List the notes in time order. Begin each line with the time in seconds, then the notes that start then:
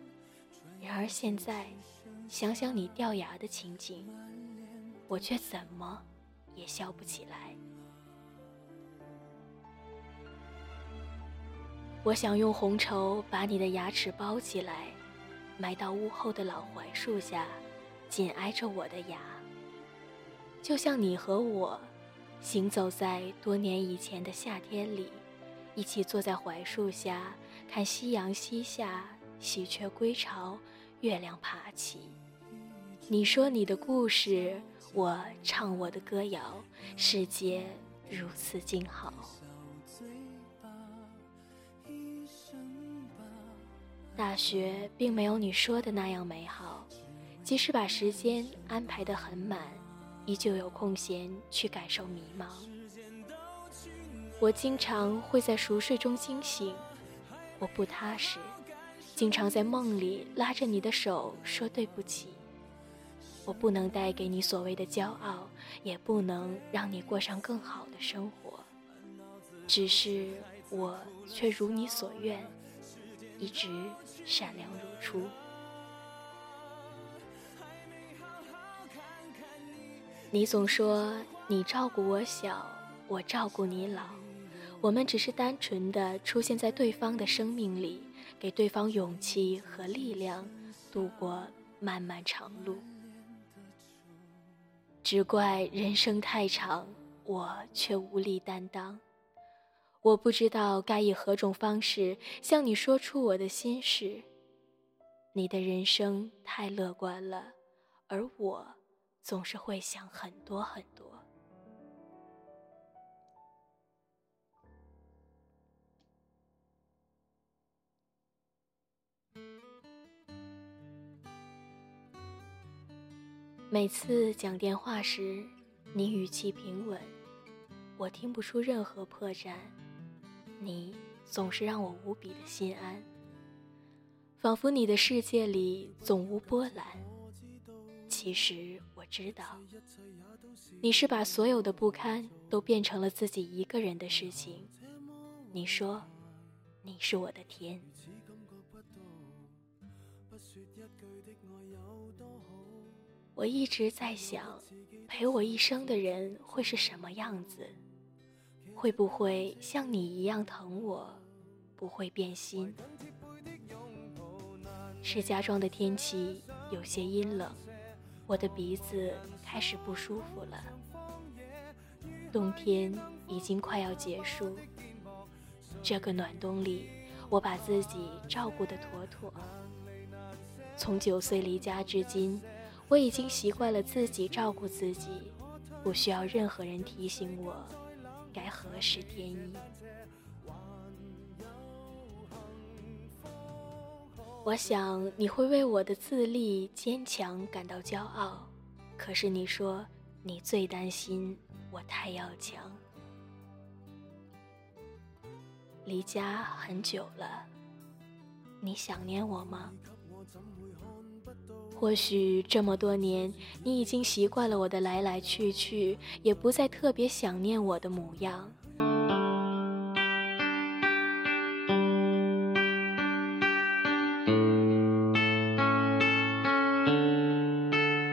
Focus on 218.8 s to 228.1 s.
Already playing: D3 A3 D4
219.10 G3
219.96 G4
220.39 D4
220.83 G4
221.25 D4
221.69 G3
222.56 G4
222.98 D4
223.42 G4
223.85 D4
224.27 A2
225.15 A4
225.58 C#4
226.01 A4
226.45 C#4
226.87 D3
227.73 A4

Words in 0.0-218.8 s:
然而现在，想想你掉牙的情景，我却怎么也笑不起来。我想用红绸把你的牙齿包起来，埋到屋后的老槐树下，紧挨着我的牙，就像你和我，行走在多年以前的夏天里，一起坐在槐树下，看夕阳西下，喜鹊归巢，月亮爬起。你说你的故事，我唱我的歌谣，世界如此静好。大学并没有你说的那样美好，即使把时间安排得很满，依旧有空闲去感受迷茫。我经常会在熟睡中惊醒，我不踏实，经常在梦里拉着你的手说对不起。我不能带给你所谓的骄傲，也不能让你过上更好的生活，只是我却如你所愿。一直善良如初。你总说你照顾我小，我照顾你老，我们只是单纯的出现在对方的生命里，给对方勇气和力量，度过漫漫长路。只怪人生太长，我却无力担当。我不知道该以何种方式向你说出我的心事。你的人生太乐观了，而我总是会想很多很多。每次讲电话时，你语气平稳，我听不出任何破绽。你总是让我无比的心安，仿佛你的世界里总无波澜。其实我知道，你是把所有的不堪都变成了自己一个人的事情。你说，你是我的天。我一直在想，陪我一生的人会是什么样子。会不会像你一样疼我？不会变心。石家庄的天气有些阴冷，我的鼻子开始不舒服了。冬天已经快要结束，这个暖冬里，我把自己照顾得妥妥。从九岁离家至今，我已经习惯了自己照顾自己，不需要任何人提醒我。该何时添衣？我想你会为我的自立坚强感到骄傲，可是你说你最担心我太要强。离家很久了，你想念我吗？或许这么多年，你已经习惯了我的来来去去，也不再特别想念我的模样；